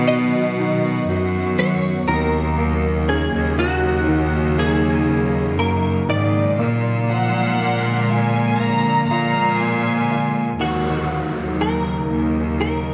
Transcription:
0.00 1.05 B2 loud
0.00 2.06 B2 medium
0.00 2.05 D#3 medium
0.00 1.05 F#3 medium
0.00 6.55 F#3 medium
0.00 2.05 B3 medium
0.00 0.57 D#4 medium
0.00 2.05 F#4 medium
0.08 1.08 F#4 medium
0.08 1.58 D#5 loud
0.59 2.05 D#4 medium
1.08 2.05 F#2 medium
1.08 2.06 F#4 medium
1.59 2.07 F#3 medium
1.59 2.05 C#5 loud
2.08 3.30 D#2 loud
2.08 6.55 C#3 medium
2.08 4.07 D#3 medium
2.08 6.55 A#3 medium
2.08 6.55 D#4 medium
2.08 3.11 A#4 loud
2.58 3.57 A#3 medium
3.08 5.05 C#4 medium
3.08 3.55 G#4 medium
3.34 5.59 D#2 medium
3.58 4.57 A#3 medium
3.58 4.59 F#4 medium
4.08 6.05 D#3 medium
4.58 5.58 A#3 medium
4.58 5.55 G#4 loud
5.08 6.55 C#3 medium
5.59 6.05 F#2 medium
5.59 6.56 A#3 medium
5.59 6.09 A#4 medium
6.09 6.56 G#2 medium
6.09 6.57 D#3 medium
6.09 9.55 D5 medium
6.59 9.05 A#2 loud
6.59 10.55 D3 medium
6.59 10.55 F3 medium
6.59 10.55 G#3 medium
6.59 7.58 A#3 medium
6.59 10.55 A#3 medium
7.09 9.05 F3 medium
7.09 7.98 F#5 medium
7.59 8.58 A#3 medium
8.03 8.09 A#5 medium
8.09 9.09 F4 medium
8.09 8.59 G#5 medium
8.59 9.59 A#3 medium
8.59 9.06 A#5 loud
9.07 10.55 A#2 loud
9.07 10.09 F4 medium
9.07 9.55 A#5 loud
9.59 10.57 A#3 medium
9.59 10.59 G#5 medium
10.11 10.59 F4 medium
10.59 11.30 D#2 medium
10.59 12.94 C#3 medium
10.59 11.59 D#3 medium
10.59 12.94 F#3 medium
10.59 12.94 A#3 medium
10.59 12.94 D#4 medium
10.59 11.56 F#4 medium
10.59 downlifter medium
11.10 12.09 A#3 soft
11.34 12.05 D#2 medium
11.60 12.58 D#3 soft
11.60 12.56 A#4 medium
12.09 12.94 D#2 medium
12.09 12.94 A#3 soft
12.60 12.94 D#3 soft
12.60 12.94 A#4 medium

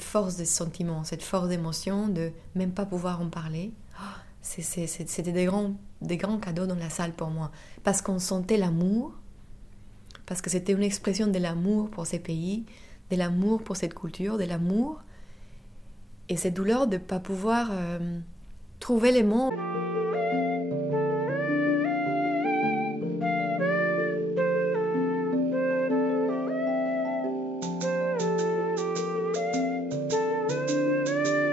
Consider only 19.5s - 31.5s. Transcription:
19.50 19.74 F4 medium
19.50 19.93 A4 medium
19.55 20.15 G4 medium
19.55 20.13 A4 medium
19.74 20.13 F3 medium
19.74 20.32 A#4 medium
19.94 20.32 A4 medium
20.13 20.71 C5 medium
20.13 20.70 D5 medium
20.13 20.57 F5 medium
20.32 20.71 F3 medium
20.32 20.70 C4 medium
20.71 21.09 D3 medium
20.71 21.09 D5 medium
20.90 21.28 D3 medium
20.90 21.30 A4 medium
21.10 21.67 A#4 medium
21.28 21.67 D3 medium
21.28 21.86 E4 medium
21.28 21.39 C#5 loud
21.39 21.86 D5 loud
21.48 21.86 D4 medium
21.67 22.05 D4 medium
21.67 22.24 F4 medium
21.85 22.44 F4 medium
21.85 22.46 F5 loud
22.06 22.44 D3 medium
22.06 22.64 G4 medium
22.25 22.64 F4 medium
22.44 23.02 A#3 medium
22.44 23.02 A4 medium
22.44 22.87 G5 loud
22.63 23.02 D3 medium
22.63 23.02 A3 medium
23.01 23.40 F3 medium
23.01 23.40 A#4 medium
23.21 23.59 F3 medium
23.21 23.57 F5 loud
23.39 23.98 D5 medium
23.59 23.98 F3 medium
23.59 24.17 G4 medium
23.59 24.13 D5 loud
23.79 24.17 F4 medium
23.98 24.36 F4 medium
23.98 24.54 A4 medium
24.17 24.75 A4 medium
24.36 24.75 F3 medium
24.36 24.94 A#4 medium
24.36 24.76 C5 medium
24.55 24.94 A4 medium
24.75 25.32 A4 medium
24.75 25.32 C5 medium
24.94 25.33 F3 medium
24.94 25.31 C4 medium
25.32 25.71 C4 medium
25.32 25.71 D5 medium
25.52 25.90 C4 medium
25.52 25.87 C5 medium
25.71 26.28 A5 medium
25.90 26.28 C4 medium
25.90 26.30 A4 medium
25.90 26.48 D5 medium
26.09 26.48 C5 medium
26.28 26.50 G4 medium
26.28 26.67 C5 medium
26.28 26.84 E5 medium
26.48 27.05 E5 medium
26.48 27.24 E5 medium
26.67 27.05 C4 medium
26.67 27.04 G5 medium
26.86 27.24 E5 medium
27.05 27.62 G5 medium
27.05 27.61 A5 medium
27.24 27.62 C4 medium
27.24 27.62 G4 medium
27.62 28.01 F3 medium
27.62 28.01 A5 medium
27.62 maracas medium
27.81 28.20 F3 medium
27.81 28.22 C5 medium
27.81 maracas medium
28.01 28.58 D5 medium
28.19 28.58 F3 medium
28.19 28.77 G4 medium
28.19 28.79 A4 medium
28.19 maracas medium
28.38 28.77 F4 medium
28.38 maracas medium
28.58 28.96 F4 medium
28.58 29.14 A4 medium
28.77 29.36 G4 medium
28.77 29.34 A4 medium
28.77 maracas medium
28.96 29.34 F3 medium
28.96 29.54 A#4 medium
28.96 maracas medium
29.15 29.53 A4 medium
29.34 29.92 C5 medium
29.34 29.90 D5 medium
29.34 29.77 F5 medium
29.34 maracas medium
29.53 29.91 F3 medium
29.53 29.92 C4 medium
29.53 maracas medium
29.91 30.30 D3 medium
29.91 30.29 D5 medium
29.91 maracas soft
30.10 30.49 D3 medium
30.10 30.51 A4 medium
30.10 maracas medium
30.30 30.87 A#4 medium
30.49 30.87 D3 medium
30.49 31.06 E4 medium
30.49 31.09 C5 medium
30.49 maracas medium
30.68 31.06 D4 medium
30.68 maracas medium
30.87 31.25 D4 medium
30.87 31.43 F4 medium
31.06 31.53 F4 medium
31.06 31.53 D5 loud
31.06 maracas medium
31.24 31.53 D3 medium
31.24 31.53 G4 medium
31.24 maracas medium
31.44 31.53 F4 medium

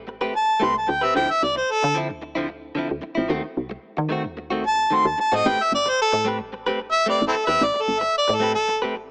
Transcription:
0.00 0.46 A1 medium
0.07 muted clean electric guitar stroke soft
0.21 0.33 A3 medium
0.21 0.33 C4 medium
0.21 0.34 G4 medium
0.21 0.34 B4 medium
0.34 0.65 A5 medium
0.34 muted clean electric guitar stroke soft
0.60 0.86 C2 medium
0.60 0.75 A3 medium
0.60 0.74 C4 medium
0.60 0.74 G4 medium
0.60 0.73 B4 medium
0.60 0.76 C6 medium
0.74 0.92 A5 medium
0.74 muted clean electric guitar stroke soft
0.87 1.13 D2 medium
0.87 1.06 G5 medium
0.87 muted clean electric guitar stroke soft
1.01 1.15 C4 soft
1.01 1.16 G4 medium
1.01 1.15 B4 soft
1.01 1.15 E5 medium
1.14 1.27 D2 medium
1.14 1.29 D3 medium
1.14 1.29 F3 medium
1.14 1.28 C4 medium
1.14 1.28 E4 medium
1.14 1.32 G5 medium
1.29 1.45 E5 medium
1.29 muted clean electric guitar stroke soft
1.43 1.63 C2 medium
1.43 1.56 D5 medium
1.55 1.73 C5 medium
1.55 muted clean electric guitar stroke soft
1.71 1.97 A4 medium
1.82 2.12 D3 medium
1.82 muted clean electric guitar stroke soft
1.95 2.10 D3 medium
1.95 2.10 F3 medium
1.95 2.09 C4 medium
1.95 2.08 E4 medium
2.09 2.72 D2 medium
2.09 muted clean electric guitar stroke soft
2.22 muted clean electric guitar stroke soft
2.35 2.47 D3 medium
2.35 2.48 F3 medium
2.35 2.48 C4 medium
2.35 2.49 E4 medium
2.48 muted clean electric guitar stroke soft
2.75 2.90 D3 medium
2.75 2.90 F3 medium
2.75 2.89 C4 medium
2.75 2.88 E4 medium
2.89 3.01 D2 medium
2.89 muted clean electric guitar stroke medium
3.02 muted clean electric guitar stroke soft
3.15 3.27 A1 medium
3.15 3.29 F3 medium
3.15 3.29 C4 medium
3.15 3.29 E4 medium
3.29 3.41 D#2 loud
3.29 3.44 D#3 medium
3.29 3.43 A3 medium
3.29 3.42 C4 medium
3.29 3.41 F#4 medium
3.43 muted clean electric guitar stroke soft
3.57 3.78 C2 medium
3.70 muted clean electric guitar stroke soft
3.97 4.26 D#3 medium
3.97 muted clean electric guitar stroke medium
4.09 4.25 D#3 medium
4.09 4.25 A3 medium
4.09 4.24 C4 medium
4.09 4.23 F#4 medium
4.24 4.86 D#2 medium
4.24 muted clean electric guitar stroke soft
4.37 muted clean electric guitar stroke soft
4.50 4.63 D#3 medium
4.50 4.64 A3 medium
4.50 4.64 C4 medium
4.50 4.64 F#4 medium
4.64 4.96 A5 medium
4.64 muted clean electric guitar stroke soft
4.90 5.06 D#3 medium
4.90 5.06 A3 medium
4.90 5.05 C4 medium
4.90 5.04 F#4 medium
4.95 5.09 C6 medium
5.05 5.15 D#2 medium
5.05 5.19 A5 medium
5.05 muted clean electric guitar stroke soft
5.18 5.37 A5 medium
5.18 muted clean electric guitar stroke soft
5.32 5.43 A2 medium
5.32 5.43 A3 soft
5.32 5.44 C4 medium
5.32 5.45 F#4 medium
5.32 5.50 D#5 medium
5.44 5.57 A1 loud
5.44 5.59 A3 medium
5.44 5.59 C4 medium
5.44 5.58 G4 medium
5.44 5.57 B4 medium
5.49 5.64 G5 medium
5.59 muted clean electric guitar stroke soft
5.63 5.74 E5 medium
5.72 5.93 G1 medium
5.72 5.91 D5 medium
5.86 muted clean electric guitar stroke soft
5.90 6.00 C5 medium
6.02 6.27 A4 medium
6.12 6.42 A2 medium
6.12 muted clean electric guitar stroke soft
6.25 6.40 A3 medium
6.25 6.39 C4 medium
6.25 6.39 G4 medium
6.25 6.38 B4 medium
6.39 7.01 A1 medium
6.39 muted clean electric guitar stroke medium
6.53 muted clean electric guitar stroke soft
6.66 6.79 A3 medium
6.66 6.79 C4 medium
6.66 6.80 G4 medium
6.66 6.80 B4 medium
6.80 muted clean electric guitar stroke soft
6.91 7.08 E5 loud
7.06 7.21 A3 medium
7.06 7.21 C4 medium
7.06 7.20 G4 medium
7.06 7.19 B4 medium
7.06 7.26 D5 medium
7.20 7.31 A1 medium
7.20 muted clean electric guitar stroke soft
7.27 7.35 C4 medium
7.27 7.35 E4 medium
7.27 7.48 A4 medium
7.34 muted clean electric guitar stroke soft
7.46 7.58 E2 medium
7.46 7.64 G4 medium
7.46 7.63 B4 medium
7.46 7.66 E5 loud
7.51 7.65 C4 soft
7.61 7.72 A1 loud
7.61 7.83 D5 medium
7.74 muted clean electric guitar stroke soft
7.82 8.01 A4 medium
7.88 8.08 G1 medium
8.00 8.16 E5 medium
8.00 muted clean electric guitar stroke soft
8.18 8.37 D5 medium
8.28 8.57 A2 medium
8.28 muted clean electric guitar stroke soft
8.35 8.52 A4 medium
8.40 8.55 A3 medium
8.40 8.55 C4 medium
8.40 8.54 G4 medium
8.40 8.54 B4 medium
8.54 9.10 A1 medium
8.54 8.79 A4 medium
8.54 muted clean electric guitar stroke soft
8.68 muted clean electric guitar stroke soft
8.82 8.94 A3 medium
8.82 8.95 C4 medium
8.82 8.95 G4 medium
8.82 8.95 B4 medium
8.95 muted clean electric guitar stroke soft

